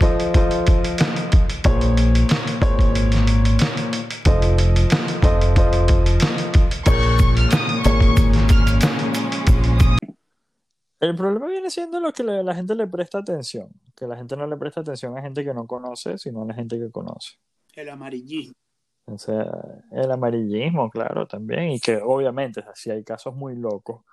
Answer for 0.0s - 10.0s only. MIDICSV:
0, 0, Header, 1, 6, 480
1, 0, Start_track
1, 0, Key_signature, -5, "minor"
1, 0, Tempo, 652174
1, 1212, Time_signature, 4, 2, 24, 8
1, 7351, End_track
2, 0, Start_track
2, 0, Title_t, "Violin section"
2, 0, Program_c, 0, 48
2, 5052, Note_on_c, 0, 85, 106
2, 5400, Note_off_c, 0, 85, 0
2, 5423, Note_on_c, 0, 89, 86
2, 5521, Note_off_c, 0, 89, 0
2, 5544, Note_on_c, 0, 87, 88
2, 5754, Note_off_c, 0, 87, 0
2, 5768, Note_on_c, 0, 85, 87
2, 5986, Note_off_c, 0, 85, 0
2, 6256, Note_on_c, 0, 89, 72
2, 6372, Note_off_c, 0, 89, 0
2, 7204, Note_on_c, 0, 87, 75
2, 7351, Note_off_c, 0, 87, 0
2, 7351, End_track
3, 0, Start_track
3, 0, Title_t, "Grand piano"
3, 0, Program_c, 1, 0
3, 10, Note_on_c, 1, 53, 98
3, 13, Note_on_c, 1, 65, 84
3, 15, Note_on_c, 1, 69, 87
3, 17, Note_on_c, 1, 72, 83
3, 20, Note_on_c, 1, 75, 107
3, 234, Note_off_c, 1, 53, 0
3, 235, Note_off_c, 1, 65, 0
3, 236, Note_off_c, 1, 69, 0
3, 237, Note_off_c, 1, 72, 0
3, 239, Note_off_c, 1, 75, 0
3, 257, Note_on_c, 1, 53, 91
3, 259, Note_on_c, 1, 65, 88
3, 262, Note_on_c, 1, 69, 84
3, 264, Note_on_c, 1, 72, 89
3, 267, Note_on_c, 1, 75, 104
3, 1032, Note_off_c, 1, 53, 0
3, 1033, Note_off_c, 1, 65, 0
3, 1035, Note_off_c, 1, 69, 0
3, 1036, Note_off_c, 1, 72, 0
3, 1037, Note_off_c, 1, 75, 0
3, 1209, Note_on_c, 1, 46, 85
3, 1212, Note_on_c, 1, 58, 82
3, 1214, Note_on_c, 1, 68, 88
3, 1216, Note_on_c, 1, 72, 81
3, 1219, Note_on_c, 1, 73, 104
3, 1878, Note_off_c, 1, 46, 0
3, 1879, Note_off_c, 1, 58, 0
3, 1881, Note_off_c, 1, 68, 0
3, 1882, Note_off_c, 1, 72, 0
3, 1883, Note_off_c, 1, 73, 0
3, 1921, Note_on_c, 1, 46, 95
3, 1924, Note_on_c, 1, 58, 90
3, 1926, Note_on_c, 1, 68, 85
3, 1928, Note_on_c, 1, 72, 88
3, 1931, Note_on_c, 1, 73, 119
3, 2923, Note_off_c, 1, 46, 0
3, 2924, Note_off_c, 1, 58, 0
3, 2926, Note_off_c, 1, 68, 0
3, 2927, Note_off_c, 1, 72, 0
3, 2928, Note_off_c, 1, 73, 0
3, 3136, Note_on_c, 1, 53, 89
3, 3138, Note_on_c, 1, 65, 76
3, 3140, Note_on_c, 1, 69, 82
3, 3143, Note_on_c, 1, 72, 77
3, 3145, Note_on_c, 1, 75, 103
3, 3801, Note_off_c, 1, 53, 0
3, 3802, Note_off_c, 1, 65, 0
3, 3804, Note_off_c, 1, 69, 0
3, 3805, Note_off_c, 1, 72, 0
3, 3806, Note_off_c, 1, 75, 0
3, 3851, Note_on_c, 1, 53, 97
3, 3854, Note_on_c, 1, 65, 83
3, 3857, Note_on_c, 1, 69, 89
3, 3859, Note_on_c, 1, 72, 85
3, 3861, Note_on_c, 1, 75, 109
3, 4074, Note_off_c, 1, 53, 0
3, 4075, Note_off_c, 1, 65, 0
3, 4077, Note_off_c, 1, 69, 0
3, 4078, Note_off_c, 1, 72, 0
3, 4079, Note_off_c, 1, 75, 0
3, 4097, Note_on_c, 1, 53, 96
3, 4099, Note_on_c, 1, 65, 89
3, 4101, Note_on_c, 1, 69, 84
3, 4105, Note_on_c, 1, 72, 90
3, 4107, Note_on_c, 1, 75, 103
3, 4872, Note_off_c, 1, 53, 0
3, 4873, Note_off_c, 1, 65, 0
3, 4874, Note_off_c, 1, 69, 0
3, 4876, Note_off_c, 1, 72, 0
3, 4877, Note_off_c, 1, 75, 0
3, 5048, Note_on_c, 1, 46, 94
3, 5051, Note_on_c, 1, 58, 87
3, 5053, Note_on_c, 1, 68, 87
3, 5056, Note_on_c, 1, 70, 78
3, 5059, Note_on_c, 1, 73, 95
3, 5718, Note_off_c, 1, 46, 0
3, 5719, Note_off_c, 1, 58, 0
3, 5720, Note_off_c, 1, 68, 0
3, 5721, Note_off_c, 1, 70, 0
3, 5723, Note_off_c, 1, 73, 0
3, 5775, Note_on_c, 1, 46, 94
3, 5778, Note_on_c, 1, 58, 84
3, 5780, Note_on_c, 1, 68, 89
3, 5783, Note_on_c, 1, 70, 86
3, 5785, Note_on_c, 1, 73, 103
3, 6770, Note_off_c, 1, 46, 0
3, 6772, Note_off_c, 1, 58, 0
3, 6773, Note_off_c, 1, 68, 0
3, 6774, Note_off_c, 1, 70, 0
3, 6775, Note_off_c, 1, 73, 0
3, 7351, End_track
4, 0, Start_track
4, 0, Title_t, "String section"
4, 0, Program_c, 2, 48
4, 5058, Note_on_c, 2, 53, 72
4, 5058, Note_on_c, 2, 61, 87
4, 5059, Note_on_c, 2, 49, 79
4, 5059, Note_on_c, 2, 56, 73
4, 5059, Note_on_c, 2, 58, 70
4, 7351, Note_off_c, 2, 49, 0
4, 7351, Note_off_c, 2, 53, 0
4, 7351, Note_off_c, 2, 56, 0
4, 7351, Note_off_c, 2, 58, 0
4, 7351, Note_off_c, 2, 61, 0
4, 7351, End_track
5, 0, Start_track
5, 0, Title_t, "Fingered electric bass"
5, 0, Program_c, 3, 33
5, 1214, Note_on_c, 3, 34, 108
5, 1638, Note_off_c, 3, 34, 0
5, 1928, Note_on_c, 3, 32, 89
5, 2621, Note_off_c, 3, 32, 0
5, 3135, Note_on_c, 3, 29, 112
5, 3559, Note_off_c, 3, 29, 0
5, 3848, Note_on_c, 3, 29, 90
5, 4540, Note_off_c, 3, 29, 0
5, 5055, Note_on_c, 3, 34, 110
5, 5479, Note_off_c, 3, 34, 0
5, 5776, Note_on_c, 3, 32, 94
5, 6465, Note_off_c, 3, 32, 0
5, 6974, Note_on_c, 3, 34, 107
5, 7351, Note_off_c, 3, 34, 0
5, 7351, End_track
6, 0, Start_track
6, 0, Title_t, "Drums"
6, 5, Note_on_c, 9, 36, 86
6, 14, Note_on_c, 9, 42, 69
6, 79, Note_off_c, 9, 36, 0
6, 88, Note_off_c, 9, 42, 0
6, 145, Note_on_c, 9, 42, 45
6, 218, Note_off_c, 9, 42, 0
6, 253, Note_on_c, 9, 36, 98
6, 253, Note_on_c, 9, 42, 82
6, 326, Note_off_c, 9, 36, 0
6, 327, Note_off_c, 9, 42, 0
6, 375, Note_on_c, 9, 42, 52
6, 448, Note_off_c, 9, 42, 0
6, 490, Note_on_c, 9, 42, 73
6, 497, Note_on_c, 9, 36, 88
6, 563, Note_off_c, 9, 42, 0
6, 571, Note_off_c, 9, 36, 0
6, 621, Note_on_c, 9, 42, 58
6, 695, Note_off_c, 9, 42, 0
6, 722, Note_on_c, 9, 42, 109
6, 740, Note_on_c, 9, 38, 100
6, 796, Note_off_c, 9, 42, 0
6, 814, Note_off_c, 9, 38, 0
6, 856, Note_on_c, 9, 42, 50
6, 930, Note_off_c, 9, 42, 0
6, 971, Note_on_c, 9, 42, 72
6, 979, Note_on_c, 9, 36, 97
6, 1044, Note_off_c, 9, 42, 0
6, 1052, Note_off_c, 9, 36, 0
6, 1101, Note_on_c, 9, 42, 54
6, 1174, Note_off_c, 9, 42, 0
6, 1208, Note_on_c, 9, 42, 89
6, 1212, Note_on_c, 9, 36, 113
6, 1282, Note_off_c, 9, 42, 0
6, 1286, Note_off_c, 9, 36, 0
6, 1334, Note_on_c, 9, 42, 55
6, 1408, Note_off_c, 9, 42, 0
6, 1453, Note_on_c, 9, 42, 69
6, 1527, Note_off_c, 9, 42, 0
6, 1584, Note_on_c, 9, 42, 58
6, 1658, Note_off_c, 9, 42, 0
6, 1686, Note_on_c, 9, 42, 77
6, 1701, Note_on_c, 9, 38, 107
6, 1760, Note_off_c, 9, 42, 0
6, 1775, Note_off_c, 9, 38, 0
6, 1821, Note_on_c, 9, 42, 54
6, 1895, Note_off_c, 9, 42, 0
6, 1925, Note_on_c, 9, 36, 88
6, 1935, Note_on_c, 9, 42, 72
6, 1999, Note_off_c, 9, 36, 0
6, 2008, Note_off_c, 9, 42, 0
6, 2052, Note_on_c, 9, 36, 84
6, 2064, Note_on_c, 9, 42, 47
6, 2126, Note_off_c, 9, 36, 0
6, 2138, Note_off_c, 9, 42, 0
6, 2174, Note_on_c, 9, 42, 82
6, 2247, Note_off_c, 9, 42, 0
6, 2295, Note_on_c, 9, 42, 53
6, 2313, Note_on_c, 9, 38, 35
6, 2369, Note_off_c, 9, 42, 0
6, 2386, Note_off_c, 9, 38, 0
6, 2410, Note_on_c, 9, 42, 75
6, 2483, Note_off_c, 9, 42, 0
6, 2541, Note_on_c, 9, 42, 59
6, 2615, Note_off_c, 9, 42, 0
6, 2643, Note_on_c, 9, 42, 104
6, 2661, Note_on_c, 9, 38, 104
6, 2717, Note_off_c, 9, 42, 0
6, 2734, Note_off_c, 9, 38, 0
6, 2777, Note_on_c, 9, 42, 50
6, 2851, Note_off_c, 9, 42, 0
6, 2892, Note_on_c, 9, 42, 71
6, 2965, Note_off_c, 9, 42, 0
6, 3021, Note_on_c, 9, 42, 53
6, 3095, Note_off_c, 9, 42, 0
6, 3129, Note_on_c, 9, 42, 89
6, 3133, Note_on_c, 9, 36, 113
6, 3203, Note_off_c, 9, 42, 0
6, 3207, Note_off_c, 9, 36, 0
6, 3255, Note_on_c, 9, 42, 57
6, 3328, Note_off_c, 9, 42, 0
6, 3374, Note_on_c, 9, 42, 68
6, 3447, Note_off_c, 9, 42, 0
6, 3504, Note_on_c, 9, 42, 57
6, 3578, Note_off_c, 9, 42, 0
6, 3607, Note_on_c, 9, 42, 80
6, 3622, Note_on_c, 9, 38, 112
6, 3681, Note_off_c, 9, 42, 0
6, 3696, Note_off_c, 9, 38, 0
6, 3741, Note_on_c, 9, 42, 56
6, 3815, Note_off_c, 9, 42, 0
6, 3846, Note_on_c, 9, 36, 90
6, 3855, Note_on_c, 9, 42, 72
6, 3919, Note_off_c, 9, 36, 0
6, 3929, Note_off_c, 9, 42, 0
6, 3985, Note_on_c, 9, 42, 46
6, 4059, Note_off_c, 9, 42, 0
6, 4093, Note_on_c, 9, 36, 101
6, 4094, Note_on_c, 9, 42, 78
6, 4167, Note_off_c, 9, 36, 0
6, 4168, Note_off_c, 9, 42, 0
6, 4215, Note_on_c, 9, 42, 52
6, 4289, Note_off_c, 9, 42, 0
6, 4329, Note_on_c, 9, 42, 78
6, 4337, Note_on_c, 9, 36, 86
6, 4403, Note_off_c, 9, 42, 0
6, 4411, Note_off_c, 9, 36, 0
6, 4461, Note_on_c, 9, 42, 59
6, 4535, Note_off_c, 9, 42, 0
6, 4562, Note_on_c, 9, 42, 109
6, 4580, Note_on_c, 9, 38, 106
6, 4636, Note_off_c, 9, 42, 0
6, 4654, Note_off_c, 9, 38, 0
6, 4697, Note_on_c, 9, 42, 53
6, 4770, Note_off_c, 9, 42, 0
6, 4811, Note_on_c, 9, 42, 69
6, 4819, Note_on_c, 9, 36, 96
6, 4885, Note_off_c, 9, 42, 0
6, 4893, Note_off_c, 9, 36, 0
6, 4941, Note_on_c, 9, 42, 55
6, 5014, Note_off_c, 9, 42, 0
6, 5047, Note_on_c, 9, 42, 91
6, 5052, Note_on_c, 9, 36, 118
6, 5052, Note_on_c, 9, 49, 101
6, 5057, Note_on_c, 9, 82, 56
6, 5121, Note_off_c, 9, 42, 0
6, 5125, Note_off_c, 9, 49, 0
6, 5126, Note_off_c, 9, 36, 0
6, 5131, Note_off_c, 9, 82, 0
6, 5173, Note_on_c, 9, 42, 36
6, 5247, Note_off_c, 9, 42, 0
6, 5290, Note_on_c, 9, 82, 49
6, 5292, Note_on_c, 9, 42, 71
6, 5297, Note_on_c, 9, 36, 98
6, 5364, Note_off_c, 9, 82, 0
6, 5365, Note_off_c, 9, 42, 0
6, 5370, Note_off_c, 9, 36, 0
6, 5422, Note_on_c, 9, 42, 59
6, 5496, Note_off_c, 9, 42, 0
6, 5525, Note_on_c, 9, 42, 82
6, 5535, Note_on_c, 9, 82, 65
6, 5540, Note_on_c, 9, 38, 113
6, 5598, Note_off_c, 9, 42, 0
6, 5609, Note_off_c, 9, 82, 0
6, 5613, Note_off_c, 9, 38, 0
6, 5660, Note_on_c, 9, 42, 36
6, 5733, Note_off_c, 9, 42, 0
6, 5774, Note_on_c, 9, 42, 72
6, 5774, Note_on_c, 9, 82, 51
6, 5847, Note_off_c, 9, 42, 0
6, 5847, Note_off_c, 9, 82, 0
6, 5892, Note_on_c, 9, 36, 87
6, 5903, Note_on_c, 9, 42, 47
6, 5965, Note_off_c, 9, 36, 0
6, 5977, Note_off_c, 9, 42, 0
6, 6012, Note_on_c, 9, 82, 72
6, 6013, Note_on_c, 9, 36, 101
6, 6013, Note_on_c, 9, 42, 82
6, 6086, Note_off_c, 9, 36, 0
6, 6086, Note_off_c, 9, 42, 0
6, 6086, Note_off_c, 9, 82, 0
6, 6134, Note_on_c, 9, 42, 38
6, 6152, Note_on_c, 9, 38, 38
6, 6207, Note_off_c, 9, 42, 0
6, 6225, Note_off_c, 9, 38, 0
6, 6249, Note_on_c, 9, 42, 78
6, 6250, Note_on_c, 9, 82, 50
6, 6257, Note_on_c, 9, 36, 92
6, 6322, Note_off_c, 9, 42, 0
6, 6324, Note_off_c, 9, 82, 0
6, 6330, Note_off_c, 9, 36, 0
6, 6381, Note_on_c, 9, 42, 60
6, 6384, Note_on_c, 9, 82, 49
6, 6454, Note_off_c, 9, 42, 0
6, 6458, Note_off_c, 9, 82, 0
6, 6482, Note_on_c, 9, 42, 111
6, 6490, Note_on_c, 9, 82, 71
6, 6500, Note_on_c, 9, 38, 111
6, 6555, Note_off_c, 9, 42, 0
6, 6564, Note_off_c, 9, 82, 0
6, 6573, Note_off_c, 9, 38, 0
6, 6617, Note_on_c, 9, 42, 36
6, 6690, Note_off_c, 9, 42, 0
6, 6731, Note_on_c, 9, 42, 73
6, 6732, Note_on_c, 9, 82, 56
6, 6805, Note_off_c, 9, 42, 0
6, 6806, Note_off_c, 9, 82, 0
6, 6860, Note_on_c, 9, 42, 55
6, 6934, Note_off_c, 9, 42, 0
6, 6967, Note_on_c, 9, 42, 92
6, 6972, Note_on_c, 9, 36, 116
6, 6978, Note_on_c, 9, 82, 58
6, 7041, Note_off_c, 9, 42, 0
6, 7046, Note_off_c, 9, 36, 0
6, 7051, Note_off_c, 9, 82, 0
6, 7092, Note_on_c, 9, 42, 36
6, 7166, Note_off_c, 9, 42, 0
6, 7210, Note_on_c, 9, 82, 48
6, 7212, Note_on_c, 9, 42, 69
6, 7216, Note_on_c, 9, 36, 99
6, 7284, Note_off_c, 9, 82, 0
6, 7285, Note_off_c, 9, 42, 0
6, 7290, Note_off_c, 9, 36, 0
6, 7351, End_track
0, 0, End_of_file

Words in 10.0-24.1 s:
El problema viene siendo lo que la gente le presta atención, que la gente no le presta atención a gente que no conoce, sino a la gente que conoce. El amarillismo. O sea, el amarillismo, claro, también, y que obviamente, o sea, si hay casos muy locos,